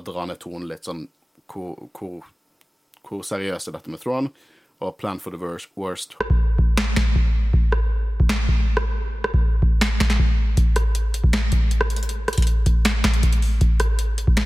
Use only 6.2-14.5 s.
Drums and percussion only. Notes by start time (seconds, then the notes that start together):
6.21 cross-stick
6.30 kick
6.58 kick
6.77 finger snap, snare
6.96 finger snap, kick, snare
7.15 kick
7.53 kick
7.72 cross-stick
8.20 kick
8.29 finger snap, snare
8.48 kick
8.77 cross-stick
9.24 cross-stick
9.34 kick
9.62 kick
9.81 finger snap, snare
10.00 finger snap, kick, snare
10.10 snare
10.19 kick
10.57 kick, closed hi-hat
10.76 cross-stick, closed hi-hat
10.95 closed hi-hat
11.14 closed hi-hat
11.24 kick
11.33 finger snap, snare, closed hi-hat
11.52 kick, closed hi-hat
11.71 closed hi-hat
11.81 cross-stick
11.90 closed hi-hat
11.96 closed hi-hat
12.03 closed hi-hat
12.09 closed hi-hat
12.28 cross-stick, closed hi-hat
12.33 closed hi-hat
12.38 kick, closed hi-hat
12.42 closed hi-hat
12.47 closed hi-hat
12.66 kick, closed hi-hat
12.85 finger snap, snare, closed hi-hat
13.04 finger snap, kick, snare, closed hi-hat
13.14 closed hi-hat
13.23 kick, closed hi-hat
13.33 closed hi-hat
13.42 open hi-hat
13.61 kick, closed hi-hat
13.80 cross-stick, closed hi-hat
13.99 closed hi-hat
14.18 closed hi-hat
14.27 kick
14.37 finger snap, snare, closed hi-hat